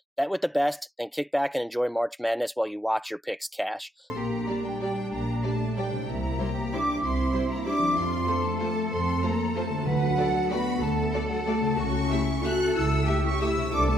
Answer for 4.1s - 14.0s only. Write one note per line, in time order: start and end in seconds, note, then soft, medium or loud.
4.10 6.01 A#2 medium
4.10 6.03 D4 soft
4.10 6.02 G4 soft
4.15 4.43 A#1 medium
4.15 4.64 A#3 medium
4.15 4.48 G4 medium
4.15 4.65 A#5 medium
4.15 4.66 A#5 medium
4.48 4.56 G3 soft
4.48 6.09 D4 medium
4.48 4.56 G4 soft
4.48 4.56 D5 soft
4.64 4.80 G3 medium
4.64 4.80 G5 medium
4.64 4.81 G5 medium
4.81 4.89 G3 soft
4.81 5.12 G3 medium
4.81 4.90 G4 medium
4.81 4.89 D5 soft
4.81 5.12 G5 medium
4.81 5.13 G5 medium
5.13 5.39 A#1 medium
5.13 5.44 A#3 medium
5.13 5.44 A#5 medium
5.43 5.52 G3 soft
5.43 5.77 A3 medium
5.43 5.52 G4 soft
5.43 5.52 D5 medium
5.43 5.77 A5 medium
5.76 6.08 G3 medium
5.76 5.85 G3 medium
5.76 5.85 G4 medium
5.76 5.86 D5 medium
5.76 6.07 G5 medium
5.76 6.08 G5 medium
5.90 7.88 C3 soft
5.95 7.82 C4 soft
5.99 7.93 E4 soft
6.04 7.95 G4 soft
6.08 6.35 C2 medium
6.08 6.73 A#3 medium
6.08 6.39 E4 medium
6.08 6.44 A#5 medium
6.08 6.72 A#5 medium
6.39 6.48 G3 medium
6.39 6.48 E4 medium
6.39 7.03 G4 medium
6.39 6.47 C5 soft
6.73 6.81 G3 medium
6.73 7.03 D4 medium
6.73 6.81 E4 medium
6.73 6.81 C5 medium
6.73 7.03 D6 medium
7.03 7.28 C2 medium
7.03 7.49 C4 medium
7.03 7.95 E4 medium
7.03 7.49 C6 medium
7.03 7.50 C6 medium
7.33 7.42 G3 medium
7.33 7.42 E4 medium
7.33 7.41 C5 medium
7.50 7.66 A#3 medium
7.50 7.66 A#5 medium
7.65 7.74 G3 medium
7.65 7.96 D4 medium
7.65 7.73 E4 medium
7.65 7.74 C5 medium
7.65 7.95 D6 medium
7.65 7.96 D6 medium
7.78 9.79 F3 soft
7.83 9.81 C4 soft
7.88 9.84 F4 soft
7.92 8.22 F2 medium
7.92 9.81 A4 soft
7.96 8.44 C4 medium
7.96 8.27 F4 medium
7.96 8.44 C6 medium
8.27 8.36 A3 soft
8.27 8.35 F4 medium
8.27 9.87 A4 medium
8.27 8.35 C5 soft
8.44 8.60 A3 medium
8.44 8.58 A5 medium
8.60 8.68 A3 medium
8.60 8.91 A3 medium
8.60 8.68 F4 medium
8.60 8.68 C5 medium
8.60 8.90 A5 medium
8.90 9.17 F2 medium
8.90 9.23 C4 medium
8.90 9.22 C6 medium
9.23 9.31 A3 medium
9.23 9.56 A#3 medium
9.23 9.31 F4 soft
9.23 9.31 C5 medium
9.23 9.56 A#5 medium
9.56 9.64 A3 medium
9.56 9.87 A3 medium
9.56 9.64 F4 medium
9.56 9.64 C5 medium
9.56 9.87 A5 medium
9.69 11.71 D3 medium
9.73 11.73 D4 soft
9.78 11.75 F#4 soft
9.82 11.73 A4 soft
9.87 10.13 D2 medium
9.87 10.32 D3 medium
9.87 10.50 F#3 medium
9.87 10.18 B4 medium
9.87 10.50 F#5 loud
9.87 10.52 F#5 medium
10.18 10.26 A3 medium
10.18 10.26 F#4 medium
10.18 10.52 A4 medium
10.18 10.27 D5 medium
10.51 10.59 A3 medium
10.51 10.82 B3 medium
10.51 10.59 F#4 medium
10.51 10.82 F#4 medium
10.51 10.60 D5 medium
10.51 10.81 B5 medium
10.51 10.82 B5 loud
10.82 11.08 D2 medium
10.82 11.15 A3 medium
10.82 11.79 A4 medium
10.82 11.30 A5 medium
11.13 11.21 A3 medium
11.13 11.21 F#4 medium
11.13 11.22 D5 medium
11.30 11.37 F#3 medium
11.30 11.46 F#5 medium
11.30 11.47 F#5 medium
11.46 11.78 A3 medium
11.46 11.55 A3 medium
11.46 11.55 F#4 medium
11.46 11.55 D5 medium
11.46 11.78 A5 medium
11.61 13.66 C#3 medium
11.65 13.68 E4 medium
11.75 12.44 C#4 medium
11.75 12.11 F#4 medium
11.75 13.68 A4 soft
11.75 12.44 C#6 medium
11.79 12.05 C#2 medium
11.79 12.16 C#6 loud
12.10 12.19 A3 medium
12.10 12.44 E4 medium
12.10 12.19 G4 medium
12.10 12.18 E5 medium
12.43 12.52 A3 medium
12.43 12.75 F#4 loud
12.43 12.52 G4 medium
12.43 13.08 A4 medium
12.43 12.52 E5 medium
12.43 12.75 F#6 loud
12.43 12.76 F#6 medium
12.75 13.02 C#2 medium
12.75 13.23 E4 medium
12.75 13.25 E6 loud
12.75 13.24 E6 medium
13.07 13.15 A3 medium
13.07 13.15 G4 medium
13.07 13.41 G4 medium
13.07 13.15 E5 medium
13.24 13.41 C#4 medium
13.24 13.42 C#6 loud
13.24 13.42 C#6 medium
13.40 13.49 A3 medium
13.40 13.73 E4 medium
13.40 13.49 G4 medium
13.40 13.50 E5 medium
13.40 13.74 E6 medium
13.56 13.98 C3 medium
13.60 13.98 D4 medium
13.64 13.98 F#4 medium
13.69 13.98 A4 soft
13.69 13.89 D6 medium
13.73 13.98 C2 medium
13.73 13.89 D4 loud
13.73 13.98 A4 medium
13.73 13.80 D6 loud
13.88 13.98 A3 medium
13.88 13.98 A5 medium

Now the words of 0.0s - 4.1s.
Bet with the best, then kick back and enjoy March Madness while you watch your picks cash.